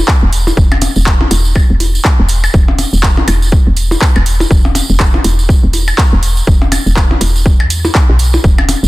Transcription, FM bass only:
0.22 0.51 E1 loud
0.57 0.88 E1 loud
0.96 1.25 E1 medium
1.31 1.62 E1 loud
1.70 1.99 E1 medium
2.19 2.48 E1 loud
2.54 2.85 E1 loud
2.93 3.22 E1 medium
3.28 3.59 E1 loud
3.67 3.96 E1 medium
4.16 4.45 E1 loud
4.51 4.81 E1 loud
4.90 5.19 E1 medium
5.24 5.55 E1 loud
5.63 5.92 E1 medium
6.13 6.42 E1 loud
6.47 6.78 E1 loud
6.86 7.15 E1 medium
7.21 7.62 E1 loud
7.60 7.89 E2 medium
8.09 8.38 B1 medium
8.44 8.75 E1 loud
8.83 8.88 E1 medium

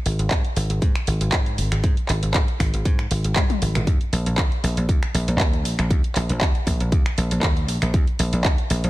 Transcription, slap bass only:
0.06 0.16 G#1 medium
0.19 0.28 G#1 medium
0.56 0.67 G#1 medium
0.70 0.79 G#1 medium
0.82 0.92 G#2 medium
1.07 1.18 G#1 medium
1.21 1.30 G#1 medium
1.58 1.69 G#1 loud
1.72 1.81 G#1 medium
1.84 1.94 G#2 medium
2.09 2.20 G#1 medium
2.23 2.32 G#1 loud
2.34 2.45 G#2 medium
2.60 2.70 G#1 medium
2.74 2.83 G#1 loud
2.85 3.06 G#2 medium
3.11 3.21 G#1 medium
3.24 3.34 G#1 medium
3.62 3.72 G#1 medium
3.75 3.84 G#1 medium
4.12 4.23 A#1 medium
4.26 4.35 A#1 medium
4.63 4.74 A#1 medium
4.77 4.86 A#1 medium
5.14 5.25 A#1 medium
5.28 5.37 A#1 medium
5.40 5.65 D#2 medium
5.65 5.76 A#1 medium
5.79 5.88 A#1 medium
5.90 6.01 D#2 medium
6.16 6.27 A#1 medium
6.30 6.39 A#1 medium
6.41 6.52 D#2 medium
6.67 6.77 A#1 medium
6.80 6.90 A#1 loud
6.92 7.03 D#2 medium
7.18 7.28 A#1 medium
7.31 7.41 A#1 medium
7.43 7.69 D#2 medium
7.69 7.79 A#1 medium
7.82 7.91 A#1 medium
7.94 8.04 D#2 medium
8.19 8.30 A#1 medium
8.33 8.42 A#1 loud
8.45 8.55 D#2 medium
8.70 8.81 A#1 medium
8.84 8.89 A#1 medium

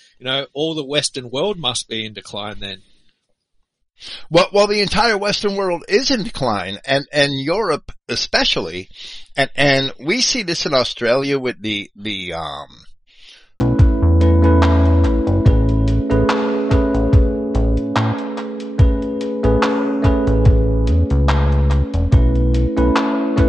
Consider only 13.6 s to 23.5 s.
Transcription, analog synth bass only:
13.61 13.74 B1 medium
14.02 15.06 E2 loud
15.05 15.20 A1 medium
15.27 15.40 F#1 loud
15.46 15.99 A1 loud
16.10 16.23 A1 medium
16.94 17.07 A1 medium
17.54 17.77 A1 loud
17.78 17.93 A2 soft
17.96 18.12 A2 medium
19.44 19.57 A1 medium
20.27 20.89 A1 medium
20.88 21.04 E2 medium
21.11 21.83 C#2 loud
21.94 22.07 E1 medium
22.13 22.66 B1 loud
22.78 22.90 B1 medium

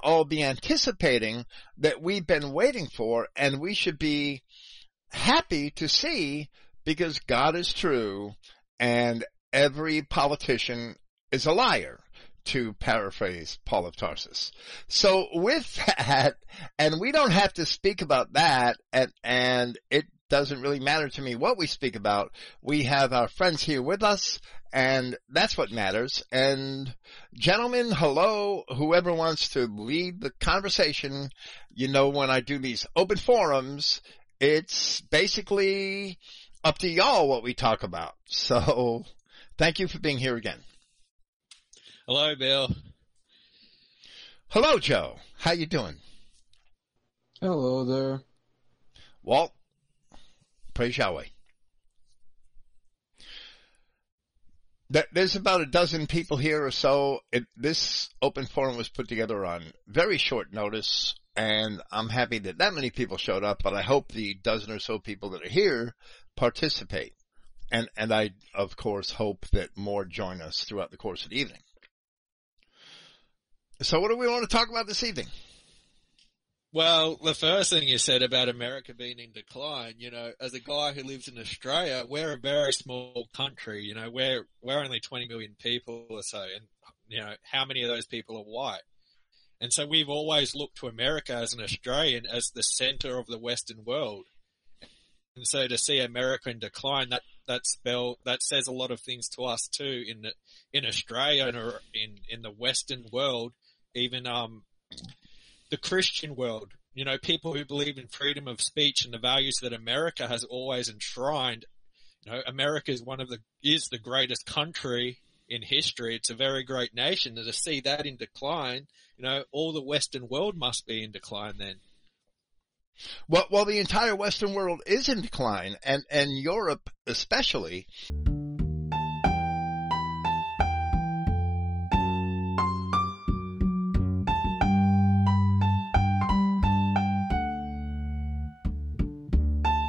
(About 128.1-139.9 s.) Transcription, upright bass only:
128.26 128.54 D3 loud
128.59 129.15 D#2 medium
129.26 130.38 E2 loud
130.59 130.87 E2 medium
130.93 131.21 E3 medium
131.27 131.82 F2 loud
131.93 133.05 F#2 loud
133.28 133.55 F#2 medium
133.61 133.88 F#3 medium
133.94 134.22 F#2 loud
134.28 134.42 E2 medium
134.44 134.59 F#2 medium
134.62 135.74 G2 loud
135.95 136.23 G2 medium
136.29 136.57 G3 loud
136.63 137.19 G2 loud
137.30 138.43 D2 loud
138.65 138.93 D2 medium
138.99 139.27 D3 loud
139.33 139.88 D2 loud

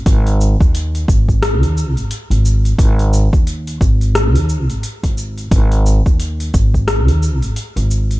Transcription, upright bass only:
0.06 0.54 G#1 loud
0.60 1.04 D#2 medium
1.08 1.62 G#1 medium
1.62 1.96 D#2 medium
1.96 2.08 G#1 medium
2.30 2.74 G#1 medium
2.78 3.27 G#1 loud
3.81 4.35 G#1 medium
4.35 4.69 D#2 medium
4.69 4.80 G#1 loud
5.03 5.47 G#1 medium
5.51 5.99 G#1 loud
6.54 7.08 G#1 medium
7.08 7.42 D#2 medium
7.42 7.53 G#1 loud
7.76 8.19 G#1 medium

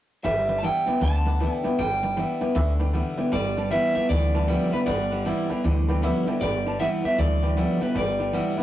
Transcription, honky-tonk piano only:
0.24 0.39 B4 medium
0.24 0.39 D5 medium
0.24 0.39 G5 loud
0.49 0.57 B4 medium
0.49 0.58 D5 medium
0.49 0.58 G5 medium
0.64 0.78 B4 medium
0.64 0.78 D5 medium
0.64 0.78 E5 medium
0.87 0.96 B4 medium
0.87 0.96 D5 medium
0.87 0.96 G5 medium
1.02 1.16 B4 medium
1.02 1.16 D5 medium
1.02 1.17 G5 loud
1.26 1.35 B4 medium
1.26 1.35 D5 medium
1.26 1.35 F#5 medium
1.40 1.55 B4 medium
1.40 1.55 D5 medium
1.40 1.55 G5 medium
1.64 1.73 B4 medium
1.64 1.73 D5 medium
1.64 1.73 G5 medium
1.78 1.93 B4 medium
1.78 1.93 D5 medium
1.78 1.94 G5 loud
2.03 2.11 B4 medium
2.03 2.12 D5 medium
2.03 2.12 G5 medium
2.16 2.32 B4 medium
2.16 2.32 D5 medium
2.16 2.32 G5 medium
2.41 2.50 B4 medium
2.41 2.50 D5 medium
2.41 2.50 G5 medium
2.55 2.70 B4 loud
2.55 2.70 D5 loud
2.55 2.71 E5 loud
2.79 2.88 B4 medium
2.79 2.88 D5 medium
2.79 2.89 G5 medium
2.93 3.08 B4 medium
2.93 3.09 D5 medium
2.93 3.09 G5 medium
3.17 3.27 B4 medium
3.17 3.27 D5 medium
3.17 3.27 G5 medium
3.32 3.47 B4 medium
3.32 3.47 D5 medium
3.32 3.47 G5 loud
3.57 3.66 B4 medium
3.57 3.66 D5 medium
3.57 3.66 A5 medium
3.71 3.86 B4 medium
3.71 3.86 D5 medium
3.71 3.86 G5 medium
3.96 4.04 B4 medium
3.96 4.04 D5 medium
3.96 4.05 G5 medium
4.10 4.25 B4 medium
4.10 4.25 D5 medium
4.10 4.25 G5 medium
4.34 4.43 B4 medium
4.34 4.43 D5 medium
4.34 4.43 A5 loud
4.48 4.63 B4 medium
4.48 4.63 D5 medium
4.48 4.63 G5 loud
4.73 4.82 B4 medium
4.73 4.82 D5 medium
4.73 4.82 G5 medium
4.87 5.02 B4 medium
4.87 5.02 D5 medium
4.87 5.02 F#5 loud
5.11 5.20 B4 medium
5.11 5.20 D5 medium
5.11 5.20 F#5 medium
5.25 5.40 B4 medium
5.25 5.41 D5 medium
5.25 5.41 G5 medium
5.50 5.58 B4 medium
5.50 5.59 D5 medium
5.50 5.59 G5 medium
5.64 5.79 B4 medium
5.64 5.79 D5 medium
5.64 5.79 G5 medium
5.88 5.97 B4 loud
5.88 5.97 D5 loud
5.88 5.98 G5 loud
6.03 6.18 B4 loud
6.03 6.18 D5 loud
6.03 6.18 E5 loud
6.27 6.36 B4 medium
6.27 6.36 D5 medium
6.27 6.36 G5 loud
6.42 6.56 B4 loud
6.42 6.56 D5 medium
6.42 6.57 G5 loud
6.66 6.75 B4 medium
6.66 6.75 D5 medium
6.66 6.75 A5 medium
6.80 6.95 B4 medium
6.80 6.95 D5 medium
6.80 6.95 G5 medium
7.04 7.13 B4 medium
7.04 7.13 D5 medium
7.04 7.13 G5 medium
7.18 7.33 B4 medium
7.18 7.33 D5 medium
7.18 7.34 E5 medium
7.43 7.51 B4 medium
7.43 7.51 D5 medium
7.43 7.52 G5 loud
7.57 7.71 B4 medium
7.57 7.72 D5 medium
7.57 7.72 G5 loud
7.81 7.90 B4 medium
7.81 7.90 D5 medium
7.81 7.90 G5 medium
7.95 8.10 B4 medium
7.95 8.10 D5 medium
7.95 8.10 G5 loud
8.19 8.28 B4 medium
8.19 8.28 D5 medium
8.19 8.28 G5 medium
8.33 8.48 B4 medium
8.33 8.48 D5 medium
8.33 8.49 G5 medium
8.57 8.62 B4 medium
8.57 8.62 D5 medium
8.57 8.62 F#5 loud

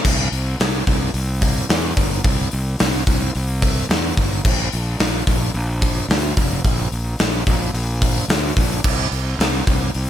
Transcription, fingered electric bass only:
0.05 0.27 C2 loud
0.32 0.54 C2 medium
0.60 0.82 C2 medium
0.88 1.10 C2 medium
1.14 1.59 C2 loud
1.69 1.92 E2 loud
1.97 2.19 G1 medium
2.25 2.47 C2 medium
2.53 2.75 C2 medium
2.81 3.03 C2 medium
3.07 3.29 C2 medium
3.35 3.80 C2 loud
3.89 4.12 E2 loud
4.17 4.39 G1 medium
4.45 4.67 A#1 loud
4.73 4.95 A#1 medium
5.00 5.22 A#1 loud
5.28 5.50 A#1 medium
5.54 5.99 A#1 loud
6.09 6.31 D2 loud
6.37 6.59 F1 medium
6.64 6.87 A#1 medium
6.92 7.14 A#1 medium
7.20 7.42 A#1 medium
7.47 7.69 A#1 medium
7.74 8.19 A#1 loud
8.28 8.51 D2 medium
8.57 8.79 A#1 medium
8.84 9.07 C2 loud
9.11 9.34 C2 medium
9.39 9.61 C2 loud
9.67 9.90 C2 medium
9.95 10.09 C2 loud

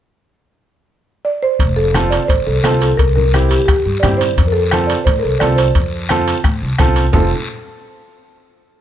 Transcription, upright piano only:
1.95 2.19 C4 medium
1.95 2.19 F4 medium
1.95 2.20 A4 medium
2.65 2.89 C4 medium
2.65 2.89 F4 medium
2.65 2.89 A4 medium
3.34 3.58 C4 medium
3.34 3.58 E4 medium
3.34 3.58 G4 medium
4.03 4.27 C4 medium
4.03 4.28 E4 medium
4.03 4.28 G4 medium
4.72 4.96 C4 medium
4.72 4.96 F4 medium
4.72 4.97 A4 medium
5.41 5.65 C4 medium
5.41 5.66 F4 medium
5.41 5.66 A4 medium
6.10 6.34 C4 medium
6.10 6.34 F4 medium
6.10 6.35 A4 medium
6.79 7.03 C4 medium
6.79 7.03 F4 medium
6.79 7.04 A4 medium
7.14 7.30 C4 medium
7.14 7.30 F4 medium
7.14 7.30 A4 medium

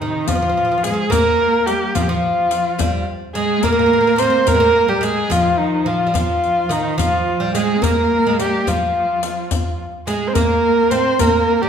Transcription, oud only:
0.02 0.28 D#3 medium
0.28 0.34 F3 medium
0.35 0.41 F3 medium
0.42 0.48 F3 soft
0.49 0.56 F3 soft
0.57 0.63 F3 soft
0.65 0.70 F3 soft
0.72 0.76 F3 soft
0.78 0.86 F3 soft
0.87 0.92 F3 medium
0.94 1.02 F3 medium
1.10 1.97 A#3 medium
1.95 2.08 F3 medium
2.09 2.81 F3 medium
2.79 3.05 G3 medium
3.35 3.64 G#3 medium
3.65 3.71 A#3 medium
3.72 3.78 A#3 medium
3.79 3.85 A#3 medium
3.86 3.92 A#3 medium
3.93 3.99 A#3 medium
4.01 4.06 A#3 medium
4.07 4.15 A#3 medium
4.16 4.21 A#3 medium
4.22 4.29 A#3 medium
4.30 4.38 A#3 medium
4.47 4.54 A#3 medium
4.54 4.60 G#3 medium
4.60 4.88 A#3 medium
4.88 5.00 G3 medium
5.01 5.31 G#3 medium
5.30 5.85 F3 medium
5.86 6.08 F3 medium
6.07 6.14 G3 medium
6.14 6.67 F3 medium
6.69 6.97 D#3 medium
6.98 7.42 F3 medium
7.40 7.54 G3 medium
7.55 7.81 G#3 medium
7.82 8.26 A#3 medium
8.27 8.39 G#3 medium
8.39 8.68 G3 medium
8.67 9.75 F3 medium
10.07 10.35 G#3 medium
10.35 10.93 A#3 medium
10.91 11.20 C4 medium
11.21 11.62 A#3 medium
11.63 11.69 G3 medium

